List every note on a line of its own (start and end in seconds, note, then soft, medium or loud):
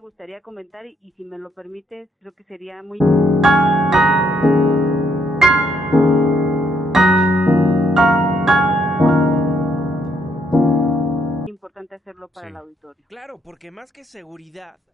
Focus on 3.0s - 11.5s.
3.00 6.96 F#2 medium
3.00 4.39 D#3 soft
3.00 4.39 A#3 soft
3.00 4.40 C#4 soft
3.00 4.40 G#4 soft
3.00 3.41 F#5 medium
3.00 3.41 C6 medium
3.00 3.41 D#6 medium
3.00 3.44 F#6 medium
3.44 3.91 G#5 medium
3.44 3.91 C#6 medium
3.44 3.91 F6 medium
3.44 3.94 G#6 medium
3.92 5.38 A#5 medium
3.92 5.38 D#6 medium
3.92 5.38 F#6 medium
3.92 5.41 A#6 medium
4.43 5.88 D#3 soft
4.43 5.88 A#3 soft
4.43 5.89 C#4 soft
4.43 5.89 G#4 soft
5.41 6.92 C6 medium
5.41 6.92 F6 medium
5.41 6.92 G#6 medium
5.41 6.95 C7 loud
5.92 6.91 D#3 soft
5.92 6.92 A#3 soft
5.92 6.91 C#4 soft
5.92 6.92 G#4 soft
6.95 7.45 F#2 medium
6.95 7.93 A#5 medium
6.95 7.93 D#6 medium
6.95 7.93 F#6 medium
6.95 7.96 A#6 loud
7.46 8.95 D#3 soft
7.46 8.95 A#3 soft
7.46 8.96 C#4 soft
7.46 8.96 F4 soft
7.96 8.44 F5 medium
7.96 8.44 A#5 medium
7.96 8.44 C#6 medium
7.96 8.47 F6 medium
8.47 9.99 G#5 medium
8.47 9.04 C#6 medium
8.47 9.07 F6 medium
8.47 10.02 G#6 medium
9.00 10.49 D#3 soft
9.00 10.49 A#3 soft
9.00 10.49 C#4 soft
9.00 10.49 F4 soft
9.00 11.47 D#5 soft
9.00 11.47 A#5 soft
9.06 11.47 C#6 soft
9.06 11.47 F6 soft
10.52 11.47 D#3 soft
10.52 11.47 A#3 soft
10.52 11.47 C#4 soft
10.52 11.47 F4 soft